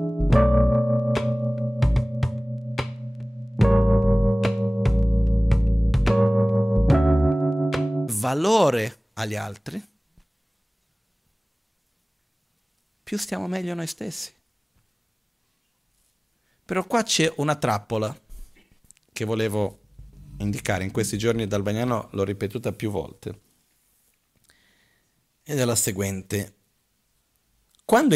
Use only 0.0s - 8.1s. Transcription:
Already playing: E3 D4 G#4 E5
0.19 F#1, cajon slap
0.30 B1 B2 A3 C#5, cajon bass
0.36 D5
0.75 cajon slap
1.15 finger snap, cajon slap
1.58 cajon slap
1.82 A1, cajon bass
1.96 cajon bass, cajon slap
2.23 cajon bass
2.38 cajon slap
2.78 finger snap, cajon slap
3.20 cajon slap
3.59 A1 A2 G3 A#4, cajon bass
3.65 C#5
4.02 G1, cajon slap
4.44 finger snap, cajon slap
4.85 A1, cajon bass
5.27 cajon slap
5.51 cajon bass
5.67 cajon slap
5.94 G1, cajon bass
6.06 A2 G3 A#4, finger snap, cajon slap
6.10 C#5
6.49 cajon slap
6.76 A1
6.89 D2 D3 C#4 F#4, cajon bass
6.94 E5
7.32 cajon slap
7.73 finger snap, cajon slap

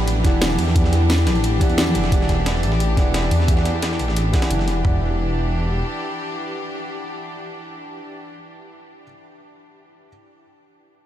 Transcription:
Already playing: A1 E3 D4 E4 G4 D5 F#5
0.08 closed hi-hat
0.16 high conga
0.23 E1 E3 E4 G4 D5 F#5, kick, snare, closed hi-hat
0.42 snare, closed hi-hat
0.50 snare, high conga
0.59 E2, closed hi-hat, open hi-hat
0.67 snare
0.74 E3 E4 G4 D5 F#5, kick, closed hi-hat, high conga
0.84 snare
0.93 snare, closed hi-hat
1.02 high conga
1.10 snare, closed hi-hat
1.18 snare
1.27 A1, snare, closed hi-hat, high conga
1.35 closed hi-hat
1.44 closed hi-hat
1.52 high conga
1.59 E3 E4 G4 D5 F#5, kick, closed hi-hat
1.70 E2, closed hi-hat
1.78 snare, closed hi-hat
1.87 high conga
1.95 E1, closed hi-hat
2.04 snare
2.11 E1 E3 E4 G4 D5 F#5, kick, closed hi-hat
2.21 snare
2.29 kick, snare, closed hi-hat
2.46 snare, closed hi-hat
2.55 snare
2.63 A1, closed hi-hat
2.72 snare
2.80 closed hi-hat
2.96 E1 E3 E4 G4 D5 F#5, kick, snare, closed hi-hat
3.14 snare, closed hi-hat
3.23 snare
3.31 E2, closed hi-hat, open hi-hat
3.40 snare
3.47 E3 E4 G4 D5 F#5, kick, closed hi-hat
3.57 snare
3.65 snare, closed hi-hat
3.82 snare, closed hi-hat
3.91 snare
3.99 A1, closed hi-hat
4.08 snare
4.17 snare, closed hi-hat
4.32 E3 E4 G4 D5 F#5, kick, snare, closed hi-hat
4.42 snare, closed hi-hat
4.51 F#1, closed hi-hat
4.59 snare
4.68 E1, snare, closed hi-hat
4.82 E1 E3 D4 E4 G4 D5, kick, floor tom
4.87 F#5

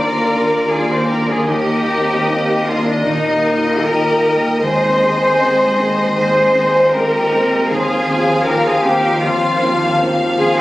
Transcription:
Already playing: D#2 D#3 A#3 D4 F4 A#4 D5 A#5
0.19 F4
0.34 D4 F4 A#4
0.45 G4
0.70 A#3 D4 F4 G#4 A#4 G#5
0.89 G#4 C5 C6
0.97 A#4
1.07 D4 F4 G4 A#4 A#5
1.22 A#3
1.27 F4 G#4 G#5
1.47 D#2 D#3 D#4 G4 D#5
1.51 G5
1.74 A#3
1.86 D#4 G4 A#4
2.00 C4
2.26 A#3 D#4 G4 A#4
2.52 A#4
2.65 D4 D#4 F4 G4 A#4 F5
2.78 A#3
2.84 A#3 D4 D5
3.02 A#2 D#3 A#3 D#4 D#5
3.29 D#4
3.44 D#4 G4 A#4
3.57 F4
3.83 A#3 D#4 G4 A#4 A#5
4.10 A#4
4.25 D#4 G4 A#4
4.36 A#3
4.60 D#2 D#3 G#3 C4 G#4 C5 C6
4.87 C4
5.02 C4 G#4 C5
5.39 C4 G#4 C5
5.65 G#3
5.77 C4 G#4 C5
5.90 C4
6.15 G#2 D#3 G#4 C5 C6
6.42 D#4
6.55 C4 G#4 C5
6.69 F4
6.94 G#3 C4 G4 A#4 C5 A#5
7.19 C5
7.32 G#3 C4 C5
7.45 C4
7.69 D#2 D#3 F3 F4 G#4 F5 G#5
7.96 D#4
8.09 C4 F4 C5
8.21 F4
8.46 C4 D#4 F4 G4 A#4 C5 A#5
8.66 F4 G#4 G#5
8.73 F4
8.84 C4 D#4 F4 G4 C5 G5
8.98 D#4
9.23 D#2 D#3 C4 F4 F5
9.50 C4
9.62 C4 F4 C5
9.76 D4
10.01 C4 D#4 F4 C5
10.26 F4
10.38 C4 F4 G#4 C5 G#5
10.52 D#4
10.57 C5

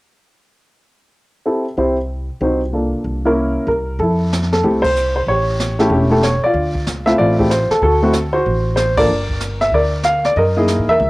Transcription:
1.46 C4 E4 G4 A4
1.77 C2 C4 E4 G4 C5
2.41 C2 C4 D#4 F#4 C5
2.73 A#3 D4 F4 A4
3.04 C2
3.25 A#3 C#4 E4 A#4
3.67 C2 A#4
3.99 F2 E4 A4, brush sweep
4.32 snare, hi-hat pedal
4.42 snare
4.52 A4, snare
4.63 C2 A3 C4 E4 G4, brush sweep
4.82 C5, kick, ride
4.96 hi-hat pedal
5.16 C5
5.26 A1 G4 C#5, brush sweep
5.60 snare, hi-hat pedal
5.79 A3 C#4 E4 G4 A4, snare
5.90 E1 C#4 G4, brush sweep
6.10 A3 C#4 E4 G4 A4
6.23 C#5, snare, hi-hat pedal
6.44 F4 D5, muted upright bass stroke
6.54 D2, brush sweep
6.75 kick
6.87 C#2, snare, hi-hat pedal
7.06 A3 C4 E4 F4 E5, snare
7.18 A1 F4 D5, brush sweep
7.39 A3 C4 E4 G4, kick
7.50 C5, snare, hi-hat pedal
7.71 A4, muted upright bass stroke, snare
7.82 D2 F#4 A4, brush sweep
8.02 A3 C4 E4 F#4
8.13 snare, hi-hat pedal
8.33 F#4 C5
8.45 A1, brush sweep
8.76 C5, snare, hi-hat pedal
8.97 A#3 D4 F4 A4 A#4 D5, kick, ride
9.08 G1, brush sweep
9.29 kick
9.40 snare, hi-hat pedal
9.61 E5, snare
9.72 D2 A#4 D5, brush sweep
10.03 F5, snare, hi-hat pedal
10.24 D5, snare
10.36 F#2 A#4 D#5, brush sweep
10.57 A#3 D#4 E4 G#4
10.68 snare, hi-hat pedal
10.79 G#2
10.88 E2 A#4 E5
11.00 C#2, brush sweep

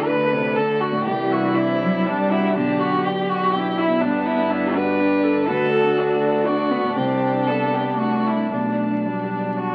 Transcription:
Already playing: D2 D4 A4 D5
0.05 D3 B4
0.09 D5
0.25 A4
0.33 C3
0.40 D5
0.56 D3 D4 A4
0.75 D5
0.80 F#4
0.91 A2
1.05 C2 E3 G4
1.23 D5
1.31 E4 F#4
1.40 D4
1.55 E4 D5
1.72 C5
1.82 F#3
1.89 D5
2.06 G3 D4
2.23 D5
2.30 E4 F#4
2.40 G2
2.55 B1 D3 D4 G4
2.72 D5
2.79 F#4
2.89 D4
3.05 G4 D5
3.22 G4
3.29 F#4
3.38 D5
3.52 D4 E4 G4
3.71 D5
3.78 E4
3.87 B2
4.01 G1 G2 B3 D4 D5
4.20 D5
4.26 E4
4.36 D4
4.50 D4 E4 D5
4.66 G4
4.74 D4 F#4 B4
4.84 D5
5.00 D4 G4
5.17 D5
5.23 A4
5.33 D3
5.47 D2 D4 F#4 A4 B4
5.66 D5
5.72 A4
5.83 D4
5.96 D4 A4 D5
6.16 F#4
6.32 D5
6.45 D4 F#4
6.65 D5
6.70 B3
6.81 A2
6.95 C2 G3 C4 D4 G4
7.14 D5
7.31 D4
7.47 B3 A4 D5
7.64 G4
7.74 G4
7.81 D5
7.97 A3 D4 F#4
8.16 D5
8.27 E4
8.35 G2
8.50 B1 A3 D4
8.70 D5
8.87 D4
9.05 G3 D4 D5
9.24 G4
9.41 D5
9.59 D4 F#4

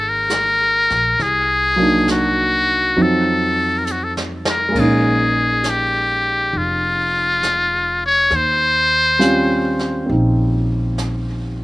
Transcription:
Already playing: G#1 F3 G#3 A#3 D#4
0.00 A4
0.09 A#4
0.30 snare, hi-hat pedal
0.90 A#1, snare
1.20 C2 G#4, brush sweep, snare
1.76 F#3 A#3 D4
1.81 D#4
2.08 F#4, snare, hi-hat pedal
2.96 F2 F3 F#3 C4 D#4, brush sweep
3.02 A4
3.78 A#4
3.85 A4, hi-hat pedal
3.91 F#4
4.04 A4
4.17 snare
4.45 snare
4.50 A#4
4.69 G#3 A#3
4.75 A#1 C#4, brush sweep, kick, snare, ride
4.80 D#4 G#4
5.64 snare, hi-hat pedal
5.69 G4
6.53 F1, brush sweep
6.58 F4
7.43 snare, hi-hat pedal
8.06 C#5
8.31 D#2, brush sweep, snare
8.35 C5
9.19 G3 C4 C#4 F4, snare, hi-hat pedal
9.79 snare
10.06 A#1 C4 D#4
10.10 brush sweep
10.98 snare, hi-hat pedal

